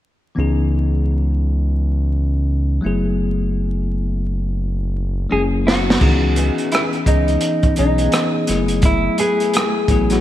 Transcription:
0.35 analog synth bass C#2, tine electric piano E3 B3 C#4 D#4
0.40 tine electric piano G#4
2.81 tine electric piano F#3 A3 B3 E4
2.85 analog synth bass F#1, tine electric piano G#4
5.30 analog synth bass F#1, tine electric piano F#3 G#3 C#4 E4 G#4, clean electric guitar G#4
5.37 tine electric piano A#3
5.67 clean electric guitar F#4, snare
5.90 snare
6.00 analog synth bass C#2, tine electric piano D#3 B3 C#4 D#4 G#4, kick, crash
6.06 tine electric piano E3
6.36 nylon-string guitar E3 B3 D#4 G#4, closed hi-hat
6.58 closed hi-hat
6.72 nylon-string guitar E3 B3 D#4 G#4, clean electric guitar E4, cross-stick, closed hi-hat
6.93 closed hi-hat
7.06 analog synth bass C#2, tine electric piano E3 B3 C#4 D#4 G#4, clean electric guitar D#4, kick, closed hi-hat
7.28 closed hi-hat
7.41 closed hi-hat
7.63 analog synth bass B1, kick, closed hi-hat
7.76 analog synth bass B1, tine electric piano E3 B3 C#4 D#4 G#4, clean electric guitar D#4, closed hi-hat
7.98 nylon-string guitar E3 B3 D#4 G#4, closed hi-hat
8.12 cross-stick, closed hi-hat
8.47 analog synth bass F#1, tine electric piano F#3 A3 B3 E4 G#4, cross-stick, closed hi-hat
8.68 closed hi-hat
8.82 clean electric guitar E4, kick, closed hi-hat
9.18 nylon-string guitar A3 E4 G#4 B4, clean electric guitar G#4, closed hi-hat
9.40 closed hi-hat
9.53 nylon-string guitar A3 E4 G#4 B4, cross-stick, closed hi-hat
9.88 analog synth bass A1, tine electric piano F#3 A3 B3 E4 G#4, kick, closed hi-hat
10.10 tine electric piano F#3 A3 B3 E4 F#4, cross-stick, closed hi-hat

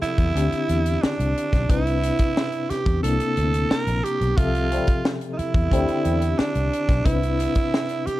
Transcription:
Already playing: reed electric piano C3 F3 C4 G4 A4 E5
0.02 tenor saxophone E4, muted fingered electric bass stroke, closed hi-hat
0.18 fingered electric bass E2, kick, closed hi-hat
0.35 fingered electric bass D2, reed electric piano D3 C4 D4 E4 G4, closed hi-hat
0.52 closed hi-hat
0.69 fingered electric bass E2, closed hi-hat
0.86 closed hi-hat
1.02 tenor saxophone D4, muted fingered electric bass stroke, snare
1.20 fingered electric bass C2, closed hi-hat
1.37 closed hi-hat
1.53 fingered electric bass B1, kick, snare, closed hi-hat
1.68 fingered electric bass C2, reed electric piano C3 C4 D4 E4 B4, tenor saxophone E4, kick, closed hi-hat
1.87 closed hi-hat
2.03 closed hi-hat
2.19 kick, closed hi-hat
2.37 snare
2.52 closed hi-hat
2.69 tenor saxophone G4, muted fingered electric bass stroke, snare, closed hi-hat
2.86 fingered electric bass E2, kick, closed hi-hat
3.02 fingered electric bass C2, reed electric piano C3 A#3 C4 D4 E4, tenor saxophone A4, closed hi-hat
3.20 muted fingered electric bass stroke, closed hi-hat
3.37 fingered electric bass D2, closed hi-hat
3.54 closed hi-hat
3.71 tenor saxophone A#4, muted fingered electric bass stroke, snare
3.87 fingered electric bass A#1, closed hi-hat
4.04 tenor saxophone G4, closed hi-hat
4.21 fingered electric bass B1, closed hi-hat
4.37 fingered electric bass C2, reed electric piano C3 F3 C4 G4 A4 E5, tenor saxophone F4, kick, closed hi-hat
4.55 closed hi-hat
4.71 trombone section G3 A3 C4, closed hi-hat
4.87 kick, closed hi-hat
5.05 snare
5.21 closed hi-hat
5.33 tenor saxophone D#4
5.38 tenor saxophone E4, muted fingered electric bass stroke, closed hi-hat
5.54 fingered electric bass E2, kick, closed hi-hat
5.71 fingered electric bass D2, reed electric piano D3 C4 D4 E4 G4, trombone section G3 A3 C4, kick, closed hi-hat
5.88 closed hi-hat
6.05 fingered electric bass E2, closed hi-hat
6.22 closed hi-hat
6.38 tenor saxophone D4, muted fingered electric bass stroke, snare
6.55 fingered electric bass C2, closed hi-hat
6.73 closed hi-hat
6.89 fingered electric bass B1, kick, snare, closed hi-hat
7.04 fingered electric bass C2, reed electric piano C3 C4 D4 E4 B4, tenor saxophone E4, kick, closed hi-hat
7.23 closed hi-hat
7.40 closed hi-hat
7.55 kick, closed hi-hat
7.74 snare
7.89 closed hi-hat
8.06 tenor saxophone G4, muted fingered electric bass stroke, closed hi-hat

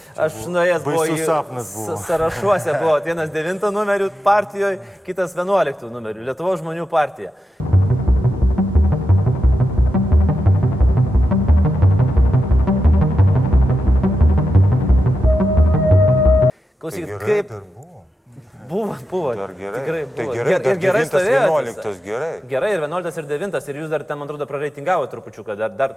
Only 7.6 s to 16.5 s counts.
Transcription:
Already playing: analog synth bass D#3
7.73 analog synth bass G2
7.90 analog synth bass C3
8.07 analog synth bass C2
8.24 analog synth bass C3
8.41 analog synth bass C2
8.58 analog synth bass G3
8.75 analog synth bass D#2
8.92 analog synth bass D#3
9.09 analog synth bass G2
9.26 analog synth bass C3
9.43 analog synth bass C2
9.60 analog synth bass C3
9.77 analog synth bass C2
9.94 analog synth bass G3
10.11 analog synth bass D#2
10.28 analog synth bass D#3
10.45 analog synth bass G2
10.63 analog synth bass C3
10.80 analog synth bass C2
10.97 analog synth bass C3
11.14 analog synth bass C2
11.31 analog synth bass G3
11.48 analog synth bass D#2
11.65 analog synth bass D#3
11.82 analog synth bass G2
11.99 analog synth bass C3
12.16 analog synth bass C2
12.33 analog synth bass C3
12.50 analog synth bass C2
12.67 analog synth bass G3
12.84 analog synth bass D#2
13.01 analog synth bass D#3
13.18 analog synth bass G2
13.35 analog synth bass C3
13.52 analog synth bass C2
13.69 analog synth bass C3
13.86 analog synth bass C2
14.03 analog synth bass G3
14.20 analog synth bass D#2
14.37 analog synth bass D#3
14.54 analog synth bass G2
14.72 analog synth bass C3
14.89 analog synth bass C2
15.06 analog synth bass C3
15.23 analog synth bass C2, analog synth lead D#5
15.40 analog synth bass G3
15.57 analog synth bass D#2
15.74 analog synth bass D#3
15.91 analog synth bass G2
16.08 analog synth bass C3
16.25 analog synth bass C2
16.42 analog synth bass C3

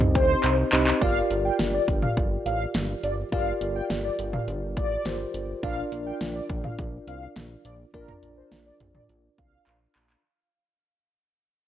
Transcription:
Already playing: analog synth bass C2, tine electric piano C4 D#4 G4 C5 D#5
0.01 mid tom
0.15 analog synth bass D2, analog polysynth C5, kick, closed hi-hat, cowbell
0.44 analog synth bass C2, clap, closed hi-hat
0.73 analog synth bass C2, tine electric piano C4 D#4 G4 C5 D#5, clap, closed hi-hat
0.87 clap
1.01 analog synth bass G1, tine electric piano F4 G4 A#4 D5, analog polysynth F5, kick, closed hi-hat
1.31 analog synth bass G1, closed hi-hat
1.45 analog polysynth G5
1.59 analog synth bass G1, snare, closed hi-hat
1.74 analog polysynth D5
1.88 analog synth bass G1, kick, closed hi-hat
2.02 analog polysynth F5, mid tom
2.17 analog synth bass G1, kick, closed hi-hat
2.46 analog synth bass A1, analog polysynth F5, closed hi-hat
2.74 analog synth bass G1, snare, closed hi-hat
3.03 analog synth bass G1, analog polysynth D5, closed hi-hat
3.32 analog synth bass G1, tine electric piano F4 G4 A#4 D5, analog polysynth F5, kick, closed hi-hat
3.61 analog synth bass G1, closed hi-hat
3.76 analog polysynth G5
3.90 analog synth bass G1, snare, closed hi-hat
4.04 analog polysynth D5
4.19 analog synth bass G1, closed hi-hat
4.33 analog polysynth F5, mid tom
4.48 analog synth bass G1, closed hi-hat
4.77 analog synth bass A1, analog polysynth D5, kick, closed hi-hat
5.05 analog synth bass G1, tine electric piano F4 G4 A#4 C5, snare, closed hi-hat
5.34 analog synth bass G1, closed hi-hat
5.63 analog synth bass A#1, tine electric piano D4 F4 A#4 D5, analog polysynth F5, kick, closed hi-hat
5.92 analog synth bass A#1, closed hi-hat
6.06 analog polysynth G5
6.21 analog synth bass A#1, snare, closed hi-hat
6.35 analog polysynth D5
6.50 analog synth bass A#1, kick, closed hi-hat
6.64 analog polysynth F5, mid tom
6.79 analog synth bass A#1, kick, closed hi-hat
7.07 analog synth bass C2, analog polysynth F5, closed hi-hat
7.36 analog synth bass A#1, snare, closed hi-hat
7.65 analog synth bass A#1, analog polysynth D5, closed hi-hat
7.94 analog synth bass A#1, tine electric piano D4 F4 A#4 D5, analog polysynth A#4, kick, closed hi-hat
8.08 mid tom
8.23 analog synth bass A#1, closed hi-hat
8.37 analog polysynth C5
8.52 analog synth bass A#1, snare, closed hi-hat
8.66 analog polysynth D5
8.80 analog synth bass A#1, closed hi-hat, mid tom
8.95 analog polysynth D5, mid tom
9.09 analog synth bass A#1, closed hi-hat
9.38 analog synth bass C2, analog polysynth F5, kick, closed hi-hat
9.67 analog synth bass A#1, clap, closed hi-hat
9.96 analog synth bass A#1, clap, closed hi-hat
10.10 clap

